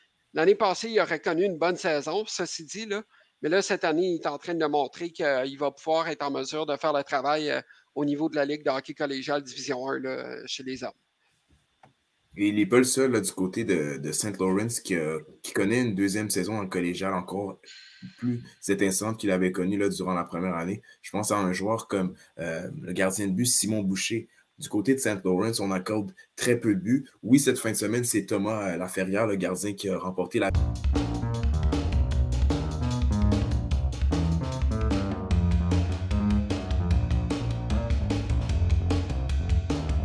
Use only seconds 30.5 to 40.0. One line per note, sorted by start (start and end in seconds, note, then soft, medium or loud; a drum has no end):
30.55 30.70 A#1 medium
30.55 kick loud
30.55 closed hi-hat medium
30.75 closed hi-hat medium
30.84 kick medium
30.93 31.17 A#1 medium
30.93 snare loud
30.93 closed hi-hat medium
31.14 closed hi-hat soft
31.22 31.38 A#2 medium
31.34 closed hi-hat medium
31.43 kick medium
31.53 31.76 D#2 medium
31.53 closed hi-hat medium
31.63 kick medium
31.72 snare loud
31.72 closed hi-hat medium
31.83 31.91 F1 medium
31.92 32.40 B1 loud
31.92 kick medium
31.92 closed hi-hat soft
32.11 kick loud
32.11 closed hi-hat medium
32.32 snare soft
32.32 closed hi-hat medium
32.42 kick medium
32.50 32.75 D#2 medium
32.50 snare loud
32.50 closed hi-hat medium
32.71 closed hi-hat medium
32.81 32.97 B2 medium
32.81 snare soft
32.91 closed hi-hat medium
33.02 kick medium
33.11 33.35 G#2 medium
33.11 closed hi-hat medium
33.22 kick medium
33.32 snare loud
33.32 closed hi-hat medium
33.42 33.65 A#1 medium
33.42 kick medium
33.51 kick medium
33.51 closed hi-hat medium
33.71 33.87 C2 medium
33.71 kick loud
33.71 closed hi-hat medium
33.92 snare soft
33.92 closed hi-hat medium
34.02 kick medium
34.11 34.35 E2 medium
34.11 snare loud
34.11 closed hi-hat medium
34.22 snare soft
34.32 closed hi-hat soft
34.41 34.57 C3 medium
34.41 snare soft
34.52 closed hi-hat medium
34.62 kick medium
34.71 34.87 A2 medium
34.71 closed hi-hat medium
34.81 kick medium
34.91 35.09 G2 medium
34.91 snare loud
34.91 closed hi-hat medium
35.10 35.28 F#2 medium
35.10 high tom medium
35.31 35.54 F2 medium
35.31 kick medium
35.31 ride medium
35.51 kick medium
35.51 ride medium
35.60 35.76 F2 medium
35.71 snare loud
35.71 ride medium
35.89 35.98 F#2 medium
35.89 snare soft
35.89 ride soft
36.11 36.19 G#2 medium
36.11 kick medium
36.11 ride medium
36.20 36.36 G#2 medium
36.30 kick medium
36.30 ride medium
36.50 36.74 F#2 medium
36.50 snare medium
36.50 ride medium
36.71 kick medium
36.71 ride soft
36.80 36.88 F2 medium
36.91 37.06 A#1 medium
36.91 kick medium
36.91 ride medium
37.11 37.26 A#1 medium
37.11 kick medium
37.11 ride medium
37.30 snare medium
37.30 ride medium
37.40 37.72 A#1 medium
37.50 ride soft
37.70 37.86 A#2 medium
37.70 kick medium
37.70 ride medium
37.90 kick medium
37.90 snare soft
37.90 ride medium
38.01 38.16 G#1 medium
38.10 snare loud
38.10 ride medium
38.30 38.45 A#1 loud
38.30 kick medium
38.30 ride medium
38.40 snare soft
38.49 38.73 F1 medium
38.49 kick medium
38.49 ride medium
38.70 kick medium
38.70 ride medium
38.80 38.96 F1 medium
38.90 snare loud
38.90 ride medium
39.10 39.25 C2 medium
39.10 ride medium
39.29 kick medium
39.29 ride medium
39.39 39.55 F1 medium
39.49 kick medium
39.49 ride medium
39.70 39.93 D#2 medium
39.70 snare loud
39.70 ride medium
39.89 kick medium
39.89 ride medium
39.98 40.04 F1 medium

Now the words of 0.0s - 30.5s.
L'année passée, il aurait connu une bonne saison, ceci dit, là. Mais là, cette année, il est en train de montrer qu'il va pouvoir être en mesure de faire le travail euh, au niveau de la Ligue de hockey collégial Division 1 chez les hommes. Et il n'est pas le seul du côté de, de St. Lawrence qui, connaît une deuxième saison en collégial encore plus étincelante qu'il avait connue là, durant la première année. Je pense à un joueur comme euh, le gardien de but Simon Boucher. Du côté de St. Lawrence, on accorde très peu de buts. Oui, cette fin de semaine, c'est Thomas euh, Laferrière, le gardien, qui a remporté la